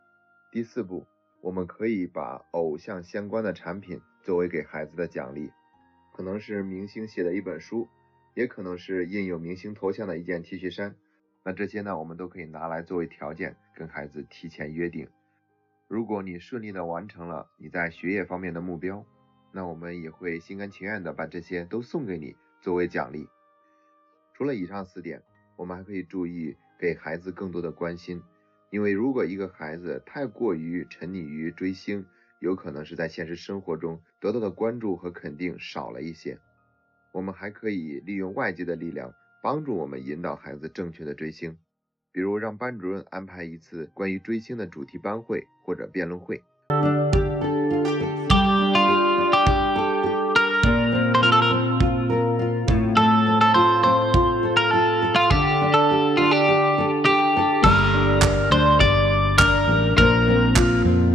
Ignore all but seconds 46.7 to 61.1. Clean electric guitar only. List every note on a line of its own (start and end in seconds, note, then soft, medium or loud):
46.70 46.80 A4 medium
48.31 48.76 G4 medium
48.75 49.35 F4 medium
49.33 50.36 G4 medium
50.36 51.11 A#4 medium
51.15 51.22 C5 medium
51.23 51.32 A#4 medium
51.32 51.42 A4 medium
51.42 51.51 A#4 medium
52.97 53.38 A4 medium
53.41 53.54 A4 medium
53.54 53.82 C5 loud
53.84 54.56 C5 loud
54.57 54.71 A#4 medium
54.71 55.15 A4 medium
55.16 55.30 F4 medium
55.30 55.76 G4 medium
55.74 56.19 A4 medium
56.17 56.31 F4 medium
56.31 56.91 G4 medium
57.05 57.66 G4 medium
57.64 58.52 A#4 medium
58.52 58.80 C5 medium
58.80 59.38 D5 medium
59.38 59.93 A#4 medium
59.98 60.81 A#4 medium